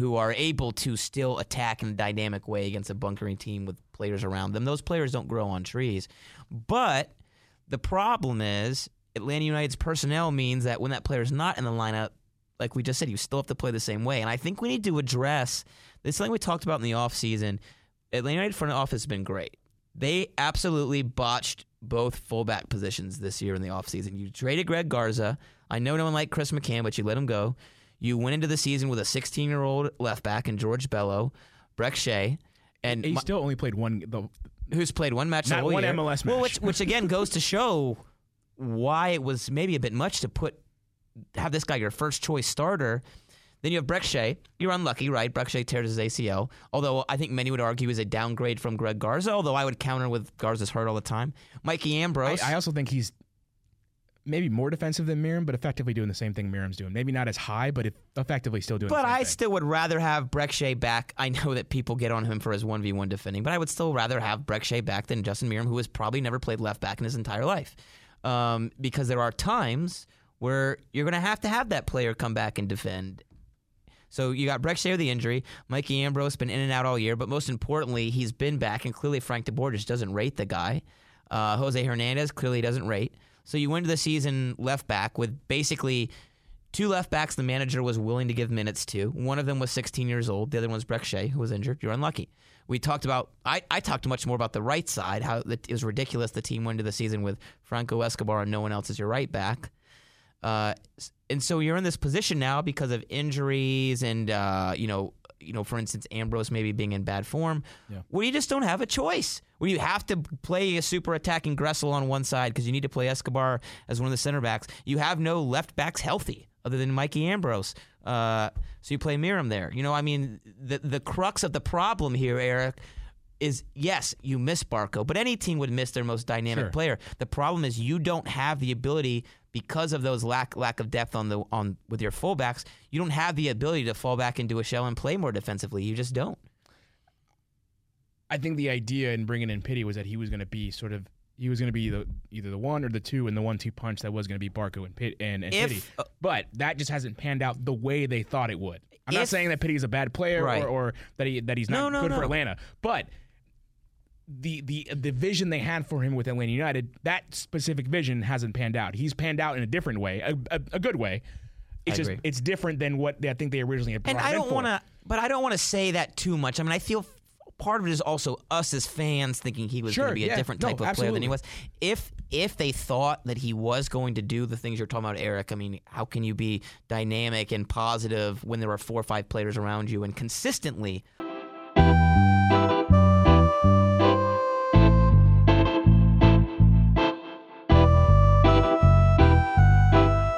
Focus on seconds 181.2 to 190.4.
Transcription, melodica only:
181.78 G5
182.54 E5
182.92 D5
184.03 C5
187.74 D5
188.48 E5
189.21 G5
189.58 F#5
189.95 E5

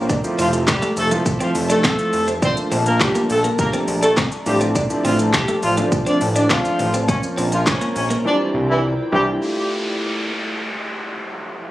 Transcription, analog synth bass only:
Already playing: A#1
0.39 F1
0.97 F1
1.55 F1
2.13 F1
2.72 A#1
3.30 A#1
3.88 A#1
4.46 A1
5.05 A1
5.63 A1
6.21 A1
6.79 A1
7.38 A#1
7.96 A#1
8.54 C2
9.12 C2

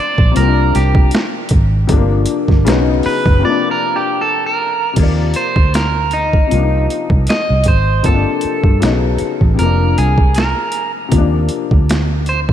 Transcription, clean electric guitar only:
0.00 D5
0.37 A#4
0.76 G4
3.06 B4
3.45 D5
3.71 A#4
3.96 G4
4.21 A4
4.46 A#4
5.36 C5
5.75 A#4
6.13 D#4
7.29 D#5
7.68 C5
8.06 A4
9.59 A#4
9.98 G#4
10.36 A#4
12.29 C5

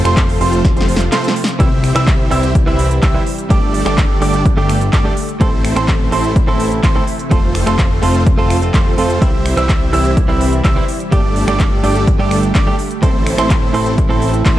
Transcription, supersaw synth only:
0.05 A3 C4 F4 A4 C5
0.41 A3 C4 F4 A4 C5
0.77 A3 C4 F4 A4 C5
1.12 A3 C4 F4 A4 C5
1.60 C4 E4 G4 C5 E5
1.96 C4 E4 G4 C5 E5
2.31 C4 E4 G4 C5 E5
2.67 C4 E4 G4 C5 E5
3.03 C4 E4 G4 C5 E5
3.50 A3 D4 G4 A4 D5
3.86 A3 D4 G4 A4 D5
4.21 A3 D4 G4 A4 D5
4.57 A3 D4 G4 A4 D5
4.93 A3 D4 G4 A4 D5
5.41 A3 C4 E4 A4 C5
5.76 A3 C4 E4 A4 C5
6.12 A3 C4 E4 A4 C5
6.48 A3 C4 E4 A4 C5
6.83 A3 C4 E4 A4 C5
7.31 A3 C4 F4 A4 C5
7.67 A3 C4 F4 A4 C5
8.03 A3 C4 F4 A4 C5
8.38 A3 C4 F4 A4 C5
8.74 A3 C4 F4 A4 C5
8.98 A3 C4 F4 A4 C5
9.22 C4 E4 G4 C5 E5
9.57 C4 E4 G4 C5 E5
9.93 C4 E4 G4 C5 E5
10.29 C4 E4 G4 C5 E5
10.65 C4 E4 G4 C5 E5
11.12 A3 D4 G4 A4 D5
11.48 A3 D4 G4 A4 D5
11.84 A3 D4 G4 A4 D5
12.19 A3 D4 G4 A4 D5
12.55 A3 D4 G4 A4 D5
13.03 A3 C4 E4 A4 C5
13.38 A3 C4 E4 A4 C5
13.74 A3 C4 E4 A4 C5
14.10 A3 C4 E4 A4 C5
14.46 A3 C4 E4 A4 C5

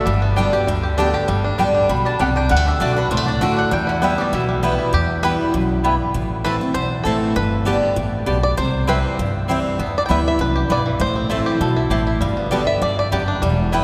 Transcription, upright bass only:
0.06 G1
0.67 D2
1.29 G1
1.59 A1
1.89 B1
2.20 C2
2.51 D2
2.81 B1
3.12 C2
3.41 D2
3.72 E2
4.33 B1
4.93 E2
5.54 B1
6.14 A1
6.75 B1
7.05 A1
7.36 G1
7.96 A1
8.27 B1
8.58 C2
9.19 G1
9.79 E2
10.09 D2
10.39 C2
10.69 B1
11.00 A1
11.61 B1
11.90 A1
12.21 G1
12.82 G1
13.13 F#1
13.42 E1

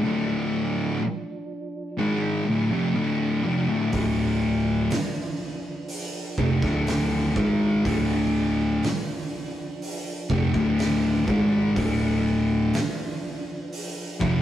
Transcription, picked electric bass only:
3.93 D1
6.38 F1
6.62 D1
7.36 G#1
7.85 D1
10.29 F1
10.54 D1
11.28 G#1
11.76 D1
14.21 F1

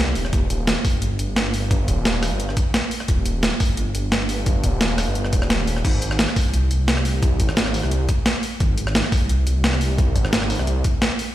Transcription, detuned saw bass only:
Already playing: C2
0.16 D#1
0.33 D#1
0.94 G1
1.19 G1
1.88 D#1
2.31 G1
3.08 D#1
3.69 G1
3.95 G1
4.64 D#1
5.07 G1
5.33 D#1
5.85 G#1
6.45 C2
6.71 C2
7.40 G#1
7.84 C2
8.60 G#1
9.22 C2
9.47 C2
10.16 G#1
10.59 C2

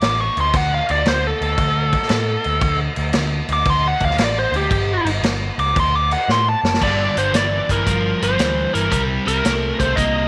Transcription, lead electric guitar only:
Already playing: D6
0.21 C#6
0.41 C6
0.56 F#5
0.74 F5
0.91 D5
1.08 C5
1.27 A4
3.53 D6
3.70 C6
3.88 F#5
4.05 F5
4.24 D5
4.39 C5
4.56 G4
5.60 D6
5.80 C6
5.96 D6
6.12 F#5
6.31 C6
6.49 A5
6.83 D5
7.18 C5
7.36 D5
7.71 A#4
8.24 C5
8.74 A#4
8.92 A#4
9.28 A#4
9.80 C5
9.96 D#5

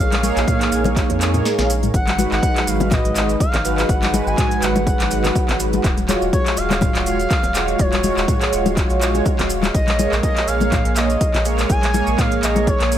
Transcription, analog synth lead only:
Already playing: F5
1.95 F#5
2.32 F#5
2.68 F5
2.92 D#5
3.41 F5
3.89 F#5
4.27 G#5
4.62 F#5
6.33 C#5
6.57 F5
7.07 F5
7.80 C#5
9.75 D#5
10.23 D#5
10.47 F5
10.96 D#5
11.70 G#5
12.19 F5
12.43 D#5
12.68 C#5

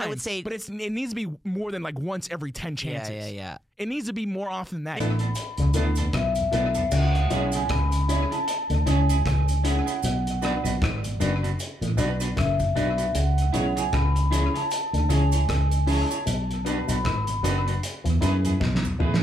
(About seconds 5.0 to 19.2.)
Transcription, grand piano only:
Already playing: D4 E4 A4 B4
5.73 D4 E4 A4 B4
6.51 D4 E4 A4 B4
7.30 C#4 E4 G#4 C#5
8.08 C#4 E4 G#4 C#5
8.86 C#4 E4 G#4 C#5
9.64 C#4 E4 G#4 C#5
10.41 D4 F#4 B4 D5
11.20 D4 F#4 B4 D5
11.97 D4 F#4 B4 D5
12.75 D4 F#4 B4 D5
13.53 C#4 E4 G#4 C#5
14.31 C#4 E4 G#4 C#5
15.09 C#4 E4 G#4 C#5
15.86 C#4 E4 G#4 C#5
16.65 B3 D4 F#4 B4
17.43 B3 D4 F#4 B4
18.21 B3 E4 G#4 B4
18.99 B3 E4 G#4 B4

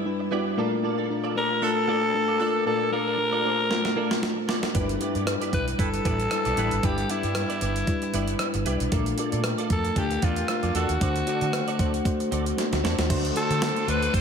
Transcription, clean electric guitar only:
0.19 muted clean electric guitar stroke
0.31 B3 E4 G4 D5
0.45 muted clean electric guitar stroke
0.57 A#3 F4 A4 D5
0.71 muted clean electric guitar stroke
0.83 A#3 F4 A4 D5
0.98 A#3 F4 A4 D5
1.10 muted clean electric guitar stroke
1.24 A#3 F4 A4 D5
1.35 A#3 F4 A4 D5
1.50 muted clean electric guitar stroke
1.62 muted clean electric guitar stroke
1.76 muted clean electric guitar stroke
1.87 A#3 F4 A4 D5
2.02 muted clean electric guitar stroke
2.14 muted clean electric guitar stroke
2.28 A#3 F4 A4 D5
2.39 A#3 F4 A4 D5
2.54 muted clean electric guitar stroke
2.66 A#3 F4 A4 D5
2.80 muted clean electric guitar stroke
2.92 A#3 F4 A4 D5
3.06 A#3 F4 A4 D5
3.18 muted clean electric guitar stroke
3.32 A#3 F4 A4 D5
3.44 A#3 F4 A4 D5
3.58 muted clean electric guitar stroke
3.85 muted clean electric guitar stroke
3.96 A#3 F4 A4 D5
4.11 muted clean electric guitar stroke
4.36 muted clean electric guitar stroke
4.48 A#3 F4 A4 D5
4.62 muted clean electric guitar stroke
4.74 B3 E4 G4 D5
4.88 muted clean electric guitar stroke
5.00 B3 E4 G4 D5
5.15 B3 E4 G4 D5
5.27 muted clean electric guitar stroke
5.41 B3 E4 G4 D5
5.53 B3 E4 G4 D5
5.67 muted clean electric guitar stroke
5.79 muted clean electric guitar stroke
5.93 muted clean electric guitar stroke
6.05 B3 E4 G4 D5
6.19 muted clean electric guitar stroke
6.31 muted clean electric guitar stroke
6.45 B3 E4 G4 D5
6.57 B3 E4 G4 D5
6.71 muted clean electric guitar stroke
6.83 B3 E4 G4 D5
6.97 muted clean electric guitar stroke
7.09 B3 E4 G4 D5
7.23 B3 E4 G4 D5
7.49 B3 E4 G4 D5
7.61 B3 E4 G4 D5
7.76 muted clean electric guitar stroke
7.88 muted clean electric guitar stroke
8.02 muted clean electric guitar stroke
8.13 B3 E4 G4 D5
8.28 muted clean electric guitar stroke
8.54 muted clean electric guitar stroke
8.65 B3 E4 G4 D5
8.80 muted clean electric guitar stroke
8.92 A#3 F4 A4 D5
9.06 muted clean electric guitar stroke
9.18 A#3 F4 A4 D5
9.31 A#3 F4 A4 D5
9.58 A#3 F4 A4 D5
9.70 A#3 F4 A4 D5
9.84 muted clean electric guitar stroke
9.96 muted clean electric guitar stroke
10.10 muted clean electric guitar stroke
10.22 A#3 F4 A4 D5
10.37 muted clean electric guitar stroke
10.49 muted clean electric guitar stroke
10.63 A#3 F4 A4 D5
10.74 A#3 F4 A4 D5
10.89 muted clean electric guitar stroke
11.01 C4 F#4 A4 D5
11.15 muted clean electric guitar stroke
11.27 C4 F#4 A4 D5
11.41 C4 F#4 A4 D5
11.53 muted clean electric guitar stroke
11.68 C4 F#4 A4 D5
11.79 C4 F#4 A4 D5
11.94 muted clean electric guitar stroke
12.05 muted clean electric guitar stroke
12.20 muted clean electric guitar stroke
12.31 C4 F#4 A4 D5
12.46 muted clean electric guitar stroke
12.72 muted clean electric guitar stroke
12.83 C4 F#4 A4 D5
12.98 muted clean electric guitar stroke
13.09 A3 D4 F#4 C5
13.35 A3 D4 F#4 C5
13.50 A3 D4 F#4 C5
13.61 muted clean electric guitar stroke
13.75 muted clean electric guitar stroke
13.87 A3 D4 F#4 C5
14.02 A3 D4 F#4 C5

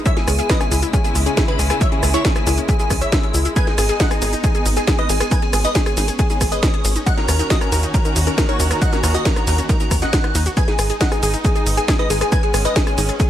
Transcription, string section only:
Already playing: G#3 B3
0.06 C#3 E4
1.81 A#3
3.56 B3 D#4
5.31 C#4
7.07 D#3 A#3 F#4
10.57 G#3 B3 D#4
12.32 C#4

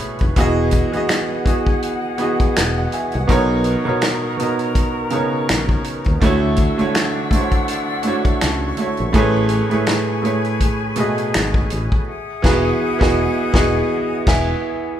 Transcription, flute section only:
Already playing: G#4 G#5 B5
0.37 G#4 F#5 D#6
3.28 A#4 A#5 C#6
6.21 D4 F#5 C#6 E6
9.14 G#4 G#5 B5
12.06 G#4 E5 F#5 D#6

